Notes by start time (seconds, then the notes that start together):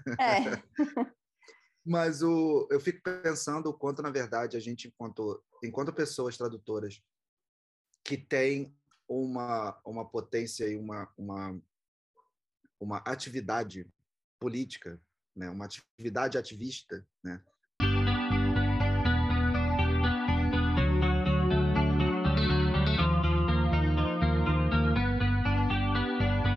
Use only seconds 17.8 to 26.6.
Already playing: G3 B3 D4
17.81 G1 G4
18.07 B3
18.30 G1 D4
18.55 G1 B3
18.80 G1 D4
19.05 E1 B3
19.29 E1 B3
19.54 E1 D4
19.79 E1 G4
20.04 B3
20.28 E1 D4
20.53 E1 B3
20.77 D2 F#3
21.02 F#3
21.26 D2 F#3
21.50 D2 A3
21.76 D2 D4
22.00 F#3
22.25 D2 G3
22.37 A3
22.49 D2 F#3
22.74 D2 G3
22.86 A3
22.98 D#2 F3
23.23 D#2 F3
23.48 D#2 A#3
23.72 D#2 D#4
23.97 F3
24.22 D#2 A#3
24.46 D#2 F3
24.72 D#2 A#3
24.96 G1 B3
25.20 G1 B3
25.45 G1 D4
25.70 G1 G4
25.95 B3
26.20 G1 D4
26.44 G1 B3